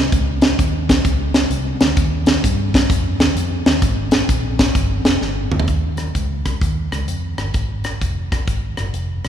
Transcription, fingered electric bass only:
0.12 C#2
0.59 D#2
1.04 C#2
1.50 C2
1.81 D2
1.97 D#2
2.44 G2
2.90 F2
3.19 D#2
3.35 F2
3.66 D#2
3.82 G#1
4.29 A#1
4.75 G1
5.04 F1
5.21 G1
5.51 D2
5.67 D#2
6.15 C#2
6.62 D#2
6.91 C#2
7.07 F2
7.38 G1
7.54 G#1
8.01 F1
8.48 G#1
8.78 F#1
8.94 F1
9.25 C2

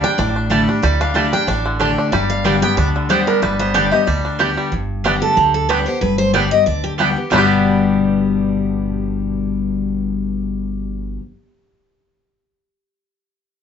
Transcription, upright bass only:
0.19 A1
0.83 D2
1.48 A1
2.12 G1
2.77 D2
3.43 G1
4.07 D2
4.72 G1
5.37 D2
6.02 G1
6.67 D2
7.32 G1

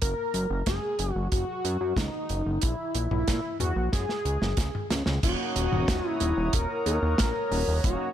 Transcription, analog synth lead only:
0.01 A#4
0.66 G#4
1.13 F#4
1.32 F#4
1.97 D#4
2.62 E4
3.11 E4
3.60 F#4
3.93 G#4
5.24 F#4
6.10 E4
6.54 A#4
6.86 A#4
7.84 F#4

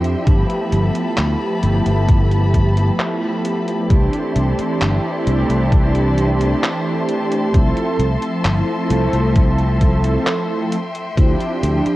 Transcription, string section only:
Already playing: F3 E5 G5 C6
0.27 A5 B5
3.91 E4 D5 A5 C6
7.54 F3 E5
10.72 F3 G5

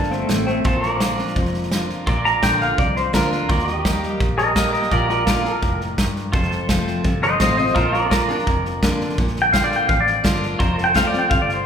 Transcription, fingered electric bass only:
Already playing: G1
0.29 A1
0.65 A#1
1.36 F1
2.07 A#1
2.42 A#1
2.78 C2
3.14 D2
3.49 D#2
4.21 A#1
4.91 A#1
5.62 F1
6.34 F1
6.69 F1
7.04 G1
7.40 A1
7.76 A#1
8.47 F1
9.18 A#1
9.89 A1
10.24 G1
10.60 F1
11.31 G1

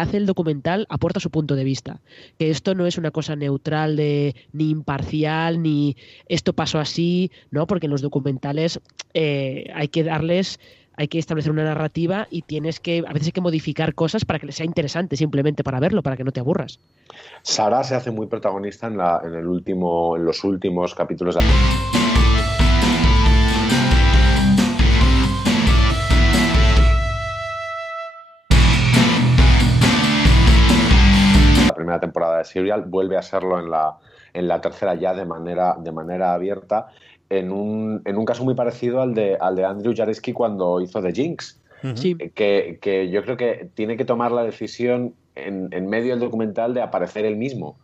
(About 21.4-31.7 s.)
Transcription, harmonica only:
21.52 C5
21.94 C5
22.15 D5
22.36 E5
23.03 B5
23.24 A5
23.69 G5
25.01 C5
25.69 D5
25.79 D5
25.91 E5

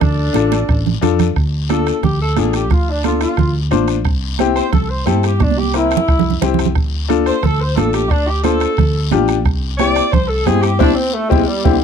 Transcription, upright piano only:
0.33 D4 F4 A4
1.01 D4 F4 A4
1.69 D4 F4 A4
2.37 D4 F4 A4
3.04 D4 F4 A4
3.71 D4 F4 C5
4.40 C4 E4 G4
5.06 C4 E4 G4
5.74 C4 E4 A#4
6.42 C4 E4 G4
7.09 D4 F4 A4
7.76 D4 F4 A4
8.43 D4 F4 C5
9.12 D4 F4 G4
9.79 C4 E4 G4
10.47 C4 E4 G4
10.79 C4 E4 G4
11.30 C4 E4 G4
11.65 C4 E4 G4

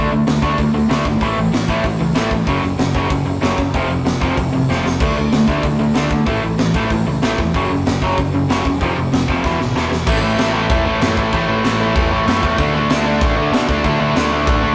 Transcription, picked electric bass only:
0.11 D2
0.27 D2
0.42 D2
0.58 D2
0.74 D2
0.90 D2
1.05 G#1
1.21 A1
1.38 A1
1.53 A1
1.68 A1
1.84 A1
2.01 C#2
2.16 A1
2.31 A1
2.47 F#1
2.63 F#1
2.79 F#1
2.95 F#1
3.10 F#1
3.26 F#1
3.42 F#1
3.58 F#2
3.74 F1
3.89 F1
4.05 F1
4.22 F1
4.37 F1
4.53 A1
4.69 F1
4.85 F1
5.00 D2
5.17 D2
5.33 D2
5.48 D2
5.63 D2
5.80 D2
5.95 D2
6.10 D3
6.27 A1
6.43 A1
6.59 A1
6.75 A1
6.90 A1
7.07 C#2
7.23 A1
7.38 E1
7.55 F#1
7.70 F#1
7.86 F#1
8.02 F#1
8.18 F#1
8.34 F#1
8.49 F#1
8.65 E1
8.81 F1
8.97 F1
9.13 F1
9.28 F1
9.44 E1
9.60 G#1
9.75 E1
9.91 E1
10.07 A1
10.23 A1
10.38 A1
10.70 E1
10.86 A1
11.02 F#2
11.17 A1
11.33 A1
11.48 A1
11.64 A1
11.96 E1
12.12 A1
12.27 F#2
12.43 E2
12.58 D2
12.74 D2
12.90 D2
13.22 A1
13.37 D2
13.52 B2
13.69 D2
13.84 D2
14.00 D2
14.16 D2
14.48 A1
14.63 D2

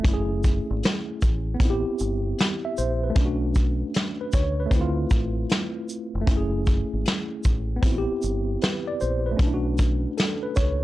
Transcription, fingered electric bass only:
0.05 F#1
0.70 G#1
1.23 A1
1.60 A1
2.01 G1
2.78 A#1
3.17 B1
4.34 D2
4.72 D2
5.12 A1
6.15 F1
6.28 F#1
6.93 G#1
7.46 A1
7.83 A1
8.10 muted fingered electric bass stroke
8.24 G1
9.02 A#1
9.40 B1
10.58 C#2

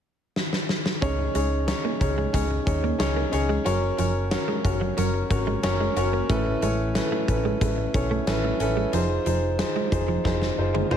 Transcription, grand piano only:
1.01 C#3 C#4 D#4 G#4 C#5
1.34 C#4 D#4 G#4 C#5
1.67 C#4 D#4 G#4 C#5
2.00 C#4 D#4 G#4 C#5
2.33 C#4 D#4 G#4 C#5
2.66 C#4 D#4 G#4 C#5
2.98 C#4 D#4 G#4 C#5
3.31 C#4 D#4 G#4 C#5
3.65 C#4 F#4 A#4 C#5
3.98 C#4 F#4 A#4 C#5
4.31 C#4 F#4 A#4 C#5
4.64 C#4 F#4 A#4 C#5
4.97 C#4 F#4 A#4 C#5
5.29 C#4 F#4 A#4 C#5
5.63 C#4 F#4 A#4 C#5
5.96 C#4 F#4 A#4 C#5
6.29 A2 C#4 E4 A4 B4
6.62 C#4 E4 A4 C#5
6.95 C#4 E4 A4 B4
7.28 C#4 E4 A4 B4
7.61 C#4 E4 A4 B4
7.94 C#4 E4 A4 C#5
8.27 C#4 E4 A4 B4
8.60 C#4 E4 A4 B4
8.93 D#4 F4 G#4 C5
9.26 D#4 F4 G#4 C5
9.58 D#4 F4 G#4 C5
9.91 D#4 F4 G#4 C5
10.25 D#4 F4 G#4 C5
10.58 D#4 F4 G#4 C5
10.90 D#4 F4 G#4 C5

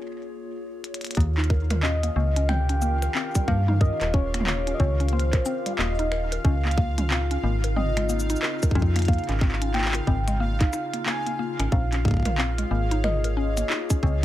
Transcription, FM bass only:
1.17 D#2
2.16 C#2
3.48 G2
4.01 D#1
4.80 C#2
5.33 A#1
5.79 D#1
6.45 C#2
7.43 G#1
8.75 F2
9.29 G#1
10.07 G#1
11.59 G#1
11.72 A#1
12.71 G#1
14.03 C#2

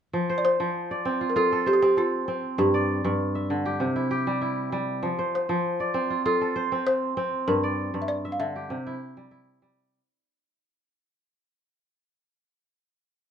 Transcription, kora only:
0.13 F3
0.30 C5
0.60 F3
0.91 D5
1.05 C4
1.21 F4
1.36 F4
1.52 A4
1.66 C5
1.82 C4
1.97 A4
2.28 C4
2.58 G2
2.74 D5
3.04 G2
3.35 E5
3.50 D3
3.66 G4
3.80 C3
3.96 E4
4.11 G4
4.27 G3
4.41 E4
4.72 G3
5.03 F3
5.19 C5
5.49 F3
5.80 D5
5.94 C4
6.10 F4
6.26 F4
6.41 A4
6.56 C5
6.72 C4
7.17 C4
7.48 G2
7.63 D5
7.94 G2
8.25 E5
8.40 D3
8.56 G4
8.70 C3
8.87 E4
9.17 G3
9.31 E4
9.62 G3

